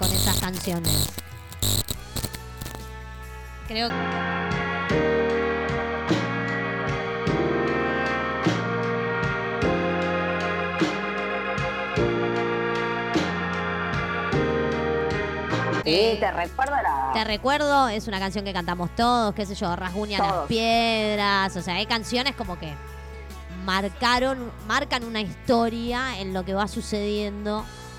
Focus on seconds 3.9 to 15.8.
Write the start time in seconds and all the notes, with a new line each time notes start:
Already playing: F2 A#2 C#3 F3 G#3 A#3 C4 F4 A#4 F5 G#5 C#6
4.11 ride bell
4.51 C#4, kick, ride bell
4.89 D#2 D#3 G3 A#3 C#4 D#4 D#5 G5, kick, ride bell
4.93 G3 A#3 D#4 A#4
5.30 C#4, ride bell
5.68 A#3, kick, ride bell
6.08 A#1 G3 A#3 C#4, snare, clap, ride bell
6.48 ride bell
6.87 kick, ride bell
7.26 D#2 C#3 D#3 G3 A#3 C4 D#4 E4, kick, ride bell
7.37 F4
7.67 ride bell
8.06 ride bell
8.44 A#1 C#3 G3 A#3, snare, clap, ride bell
8.83 ride bell
9.23 kick, ride bell
9.61 F2 C3 D#3 G#3 C4 D#4 F4 C5 F5 G#5 D#6, kick, ride bell
9.65 G#3 C5
10.02 ride bell
10.40 ride bell
10.79 C2 C3 D#3 G#3, snare, clap, ride bell
11.18 ride bell
11.58 kick, ride bell
11.96 A#1 A#2 D3 F3 G#3 A#3 D4 F4 A#4 D6, kick, ride bell
12.36 ride bell
12.75 ride bell
13.14 F2 F3 G#3 C4, snare, clap, ride bell
13.53 ride bell
13.93 D4, kick, ride bell
14.32 D#2 C#3 D#3 G3 A#3 C4 D#4 G4 A#4 D#5 G5, kick, ride bell
14.72 A#3, ride bell
15.10 G#3, kick, ride bell
15.50 A#1 A#2 C#3 G3 G4 C5, snare, clap
15.72 snare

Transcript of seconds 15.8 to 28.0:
que. Sí, te recuerdo la... Te recuerdo, es una canción que cantamos todos, qué sé yo, Rasguña las Todos. piedras, o sea, hay canciones como que marcaron, marcan una historia en lo que va sucediendo